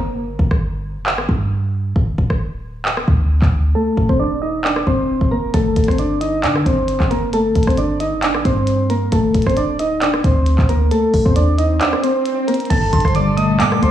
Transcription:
Already playing: A#3 A#4
0.06 F1
0.23 G1
0.39 G1, kick
0.51 G1, kick, cross-stick
0.96 F1
1.06 clap
1.12 G1
1.18 cross-stick
1.29 G2, kick
1.96 D1, kick
2.18 D1, kick
2.30 kick, cross-stick
2.85 clap
2.97 cross-stick
3.08 D2, kick
3.42 D2, kick, clap
3.75 A3 A4
3.97 D#1, kick
4.09 C4 C5, kick
4.20 D4 D5
4.42 D#4 D#5
4.64 D4 D5, clap
4.76 cross-stick
4.87 D#1 C4 C5, kick
5.21 D#1, kick
5.31 A#3 A#4
5.54 G1 A3 A4, kick, closed hi-hat
5.76 G1, kick, closed hi-hat
5.84 closed hi-hat
5.88 G1 C4 C5, kick, cross-stick, closed hi-hat
5.98 D4 D5, closed hi-hat
6.21 D#4 D#5, closed hi-hat
6.44 D3 D4 D5, clap, closed hi-hat
6.55 cross-stick
6.66 G1 C4 C5, kick, closed hi-hat
6.88 closed hi-hat
7.00 G1, kick, clap
7.10 A#3 A#4, closed hi-hat
7.23 F1
7.33 A3 A4, closed hi-hat
7.39 G1
7.55 G1, kick, closed hi-hat
7.63 closed hi-hat
7.67 G1 C4 C5, kick, cross-stick, closed hi-hat
7.77 D4 D5, closed hi-hat
8.00 D#4 D#5, closed hi-hat
8.12 F1
8.23 D4 D5, clap, closed hi-hat
8.29 G1
8.34 cross-stick
8.45 G2 C4 C5, kick, closed hi-hat
8.67 closed hi-hat
8.90 A#3 A#4, closed hi-hat
9.12 D1 A3 A4, kick, closed hi-hat
9.35 D1, kick, closed hi-hat
9.42 closed hi-hat
9.46 D1 C4 C5, kick, cross-stick, closed hi-hat
9.57 D4 D5, closed hi-hat
9.79 D#4 D#5, closed hi-hat
10.01 D4 D5, clap, closed hi-hat
10.14 cross-stick
10.24 D2 C4 C5, kick, closed hi-hat
10.46 closed hi-hat
10.58 D2, kick, clap
10.69 A#3 A#4, closed hi-hat
10.91 A3 A4, closed hi-hat, swell
11.14 D#1, kick, open hi-hat
11.25 D#2 C4 C5, kick
11.36 D4 D5, closed hi-hat
11.58 D#4 D#5, closed hi-hat
11.81 D4 D5, clap, closed hi-hat
11.93 cross-stick
12.03 C4 C5, closed hi-hat
12.26 closed hi-hat
12.48 A#3 A#4, closed hi-hat
12.54 closed hi-hat
12.60 closed hi-hat
12.65 closed hi-hat
12.70 G1 G2 A#2 G3 A4 A5, kick, closed hi-hat, crash
12.93 G1 D3 C6, kick, closed hi-hat
13.00 closed hi-hat
13.05 G1 C5 C6, kick, cross-stick, closed hi-hat
13.15 G3 D5 D6, closed hi-hat
13.37 A3 D#5 D#6, closed hi-hat
13.60 D3 A#3 D5 D6, clap, closed hi-hat
13.72 cross-stick
13.82 G1 A3 C5 C6, kick, closed hi-hat

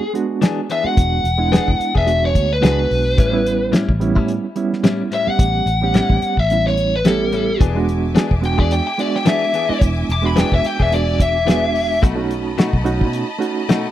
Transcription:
Already playing: G#4
0.13 G#3 B3 D4 F#4, closed hi-hat
0.42 E3 B3 D4 G#4, snare, closed hi-hat
0.70 E3 B3 D4 G#4 E5, closed hi-hat
0.84 G#3 B3 D4 F#4 F#5, muted fingered electric bass stroke
0.97 E1, kick, closed hi-hat
1.24 E1, closed hi-hat
1.38 G#3 B3 D4 E4
1.52 E3 B3 D4 G#4, snare, closed hi-hat
1.68 E1, kick
1.80 muted fingered electric bass stroke, closed hi-hat
1.95 E1 B3 D4 G#4 E5, kick
2.05 G#3 B3 D4 F#4, closed hi-hat
2.25 C#5
2.35 D2, kick, closed hi-hat
2.53 B4
2.61 C#2 E3 G#3 B3 D4 F#4 G#4 B4, snare, closed hi-hat
2.91 B1, open hi-hat
3.18 A1 A2 G3 C#4 E4, kick, closed hi-hat
3.31 G3 B3 C#4 E4
3.46 closed hi-hat
3.72 A2 G3 C#4 E4, snare, closed hi-hat
3.88 A1, kick
4.00 G3 B3 C#4 E4, closed hi-hat
4.15 A2 G3 C#4 E4, kick
4.28 closed hi-hat
4.55 G3 B3 C#4 E4, closed hi-hat
4.73 snare
4.84 A2 G3 C#4 E4, snare, closed hi-hat
5.11 A2 G3 C#4 E4 E5, closed hi-hat
5.27 G3 B3 C#4 G4 F#5, muted fingered electric bass stroke
5.39 A1, kick, closed hi-hat
5.66 A1, closed hi-hat
5.82 G3 B3 C#4 G4
5.94 A2 G3 C#4 E4, snare, closed hi-hat
6.10 A1, kick
6.22 closed hi-hat
6.37 A1 E5, kick
6.50 G3 B3 C#4 E4, closed hi-hat
6.67 C#5, snare
6.77 closed hi-hat
6.96 B4
7.05 A2 G3 B3 C#4 E4 G4 A4, snare, closed hi-hat
7.32 A2 G3 C#4 E4, closed hi-hat
7.60 E1 E3 B3 D4 G#4 E5 G#5 D6, kick, closed hi-hat
7.75 G#3 B3 D4 F#4
7.89 closed hi-hat
8.15 E3 B3 D4 G#4, snare, closed hi-hat
8.31 E1, kick
8.42 G#3 B3 D4 F#4 G5, closed hi-hat
8.58 E2 B3 D4 G#4 D5, kick
8.71 G5, closed hi-hat
8.87 G5
8.98 G#3 B3 D4 F#4 D5, closed hi-hat
9.15 G5, snare
9.25 E3 B3 D4 G#4 E5, snare, closed hi-hat
9.53 E3 B3 D4 G#4, closed hi-hat
9.69 G#3 B3 D4 E4, muted fingered electric bass stroke
9.81 E1, kick, closed hi-hat
10.09 E1 D6, closed hi-hat
10.22 G#3 B3 D4 F#4
10.26 B5
10.36 E3 B3 D4 G#4 G5, snare, closed hi-hat
10.52 E1 E5, kick
10.64 G5, muted fingered electric bass stroke, closed hi-hat
10.79 E1 B3 D4 G#4 E5, kick
10.91 G#3 B3 D4 F#4 D5, closed hi-hat
11.20 E5, kick, closed hi-hat
11.45 E3 G#3 B3 D4 F#4 G#4, closed hi-hat
11.49 snare
11.75 open hi-hat
12.02 B1 B2 A3 D#4 F#4 D#5 A5 B5, kick, closed hi-hat
12.16 A3 C#4 D#4 F#4
12.31 closed hi-hat
12.58 B2 A3 D#4 F#4, snare, closed hi-hat
12.73 B1, kick
12.84 A3 C#4 D#4 F#4, closed hi-hat
13.01 B2, kick
13.13 closed hi-hat
13.38 A3 C#4 D#4 F#4, closed hi-hat
13.69 B2 A3 D#4 F#4, snare, closed hi-hat

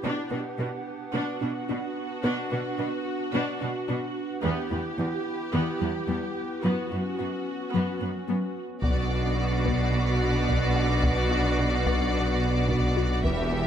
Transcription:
Already playing: G4
0.03 B2 B3 D4 B4 F#5
0.31 B2 D4 B4
0.58 B2 D4 B4
1.13 B2 B3 D4 F#4
1.41 B2 D4
1.69 B2 D4
2.23 B2 B3 D4
2.50 B2 D4 B4
2.78 B2 D4 B4
3.34 B2 B3 D4
3.61 B2 D4
3.89 B2 D4
4.43 E2 E3 B3 E4 G4 B4
4.71 E2 B3 E4
4.99 E2 B3 E4
5.54 E2 E3 B3
5.81 E2 G3 B3
6.08 E2 G3 B3
6.62 F#2 F#3 B3 C#4 F#4
6.91 F#2 B3 F#4
7.19 F#2 B3 F#4
7.74 F#2 F#3 B3
8.01 F#2 B3
8.28 F#2 B3
8.82 B1 B2 B3 D4 F#4 B4 D5, taiko
9.11 F#4
9.39 D4
9.65 B3, taiko
10.49 B3, taiko
10.76 F#4
11.03 B3, taiko
11.31 F#4
11.59 D4
11.86 B3, taiko
12.69 B3, taiko
12.97 F#4
13.23 E1 E2 E3 B3 E4 G4 B4 E5, taiko
13.53 B3

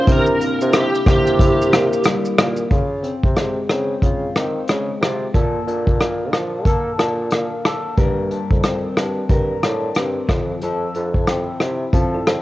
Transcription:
Already playing: C#4 C5
0.05 C3 D4 E4 G4, kick, closed hi-hat, shaker
0.10 A#4
0.26 shaker
0.40 A#3, closed hi-hat, shaker
0.61 C3, shaker
0.72 E4 G4, cross-stick, closed hi-hat, shaker
0.95 shaker
1.06 C3 A#3 G4, kick, cross-stick, closed hi-hat, shaker
1.27 shaker
1.38 E4, kick, closed hi-hat, shaker
1.61 shaker
1.72 A#3, cross-stick, closed hi-hat, shaker
1.93 shaker
2.04 G3, cross-stick, closed hi-hat, shaker
2.25 shaker
2.38 A#2 A#3, cross-stick, closed hi-hat, shaker
2.57 shaker
2.71 C#3 F4, kick, closed hi-hat
3.03 C4, closed hi-hat
3.24 C3, kick
3.36 G#3, cross-stick, closed hi-hat
3.70 C#3 C4, cross-stick, closed hi-hat
4.02 C#3 F4, kick, closed hi-hat
4.36 D#3 C4, cross-stick, closed hi-hat
4.68 C#3 G#3, cross-stick, closed hi-hat
5.01 C3 F4, cross-stick, closed hi-hat
5.34 A#2 A4, kick, closed hi-hat
5.67 A#2 D4, closed hi-hat
5.87 kick
6.00 A#3, cross-stick, closed hi-hat
6.33 F3 D4, cross-stick, closed hi-hat
6.65 A#3 A4, kick, closed hi-hat
6.98 A#2 D4, cross-stick, closed hi-hat
7.31 A#3, cross-stick, closed hi-hat
7.65 A4, cross-stick, closed hi-hat
7.97 G2 A#4, kick, closed hi-hat
8.31 D4, closed hi-hat
8.51 F2, kick
8.64 C4, cross-stick, closed hi-hat
8.97 G2 D4, cross-stick, closed hi-hat
9.29 G2 A#4, kick, closed hi-hat
9.63 A2 D4, cross-stick, closed hi-hat
9.95 G2 C4, cross-stick, closed hi-hat
10.29 F2 F3, kick, cross-stick, closed hi-hat
10.61 F2 F3 A4, closed hi-hat
10.94 F2 D4, closed hi-hat
11.14 E4, kick
11.27 C4, cross-stick, closed hi-hat
11.60 C3 E4, cross-stick, closed hi-hat
11.93 F3 C4 F4 A4, kick, closed hi-hat
12.14 E4 A4
12.27 F2 F4 C5, cross-stick, closed hi-hat

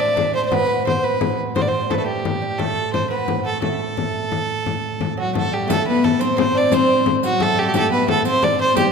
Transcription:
Already playing: A2
0.00 D4 D5
0.16 D4, frame drum
0.34 C4 C5, frame drum
0.45 C5
0.51 B3 B4, frame drum
0.67 B3, frame drum
0.85 C4 C5, frame drum
1.03 B3 B4, frame drum
1.21 frame drum
1.55 A2 C4 C5, frame drum
1.62 D5
1.67 C4 C5
1.90 A3 A4 B4, frame drum
1.98 A3 A4
2.06 G3 G4, frame drum
2.25 frame drum
2.42 G3, frame drum
2.58 A3 A4, frame drum
2.93 C4 C5, frame drum
3.10 B3 B4, frame drum
3.28 frame drum
3.45 A3 A4, frame drum
3.62 A3 A4, frame drum
3.97 frame drum
4.15 frame drum
4.32 frame drum
4.50 frame drum
4.66 frame drum
5.01 frame drum
5.17 F#3 F#4
5.33 A3 A4, frame drum
5.52 G3 G4
5.66 A2 A3 B3, frame drum
5.70 A3 A4, riq
5.87 B3 B4
6.03 A3 A4, frame drum
6.19 C4 C5, riq
6.37 C4 C5, frame drum
6.44 B3
6.51 C4 D4
6.57 D5
6.72 C4 C5, riq, frame drum
6.93 G3
7.06 frame drum
7.23 F#3 F#4, riq
7.40 A3 A4, frame drum
7.56 G3 G4
7.61 G3 A4
7.68 G4
7.73 A3 A4, riq, frame drum
7.90 B3 B4
8.06 A3 A4, frame drum
8.25 C4 C5, riq
8.42 D4 D5, frame drum
8.59 C4 C5
8.76 G3 G4, riq, frame drum

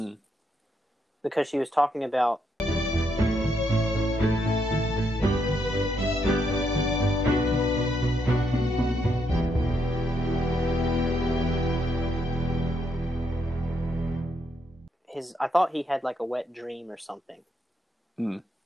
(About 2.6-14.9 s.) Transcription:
Already playing: E1 G3 B3 E4 G4 D5 E5 D6, sub drop
2.68 E1 E2 B3 E4 G4, taiko mid
2.93 E1 E2 B3 E4 G4
3.18 A1 A2 A3 E4 A4 C#5 C#6, taiko
3.44 A2, taiko mid
3.69 A1 A2 A3 C#4 E4
3.95 A1 A2 A3 C#4 E4
4.19 A1 A2 A3 E4 A4 A5, taiko
4.46 A1 A2 A3 C#4 E4
4.71 A1 A2 A3 E4 A4, taiko mid
4.96 A1 A2 A3 E4 A4
5.21 G1 G2 G3 B3 D4 G4 B4 B5, taiko
5.48 G2, taiko mid
5.73 G1 G2 B3 G4
5.98 G1 G2 B3 G4 E5 E6
6.24 G1 G2 G3 B3 G4 D5 D6, taiko
6.49 G1 G2 B3 G4
6.74 G1 G2 B3 G4, taiko mid
7.00 G1 G2 B3 G4
7.25 B1 B2 B3 D4 F#4 B4 B5, taiko
7.51 B2, taiko mid
7.76 B1 B2 D4 F#4
8.02 B1 B2 D4 F#4
8.27 B1 B2 B3 D4 F#4 F#5, taiko
8.52 B1 B2 D4 F#4, taiko high
8.78 B1 B2 D4 F#4 B4, taiko high
9.03 B1 B2 D4 F#4 B4, taiko low
9.29 E1 E2 B3 E4 G4 B4 G5, taiko, impact
9.54 E1 E2 B3 E4 G4 G5, taiko

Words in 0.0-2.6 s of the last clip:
Mm. Because she was talking about